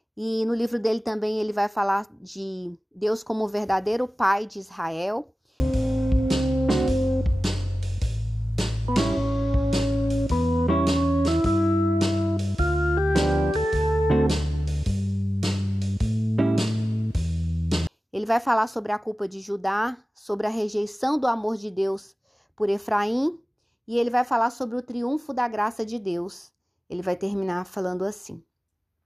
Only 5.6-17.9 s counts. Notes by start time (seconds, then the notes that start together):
Already playing: C4
5.74 A1, kick, open hi-hat
6.12 kick
6.30 C#2, snare, closed hi-hat
6.69 D3 A3 C4 F#4, snare
6.87 F#1, kick, open hi-hat
7.26 kick
7.44 snare, closed hi-hat
7.82 open hi-hat
8.01 A1, kick, open hi-hat
8.58 snare, closed hi-hat
8.88 B3
8.96 G3 C#4 E4, snare, ride
9.16 A1
9.54 kick
9.72 snare, closed hi-hat
10.10 open hi-hat
10.29 E2 B3, kick, open hi-hat
10.68 G3 C#4 E4
10.87 snare, closed hi-hat
11.25 E4, snare, open hi-hat
11.44 G2 E4, kick, open hi-hat
12.01 snare, closed hi-hat
12.39 open hi-hat
12.58 D2 F4, kick, open hi-hat
12.97 G4
13.15 F3 B3 D4, snare, closed hi-hat
13.54 D2 A4, open hi-hat
13.72 D2, kick, open hi-hat
14.10 D3 A3 C4 F#4
14.29 snare, closed hi-hat
14.67 open hi-hat
14.86 G2, kick, open hi-hat
15.43 snare, closed hi-hat
15.81 open hi-hat
16.00 A2, kick, open hi-hat
16.38 G3 C#4 E4
16.58 snare, closed hi-hat
17.14 E2, kick, open hi-hat
17.71 snare, closed hi-hat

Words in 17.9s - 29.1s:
Ele vai falar sobre a culpa de Judá, sobre a rejeição do amor de Deus por Efraim, e ele vai falar sobre o triunfo da graça de Deus. Ele vai terminar falando assim.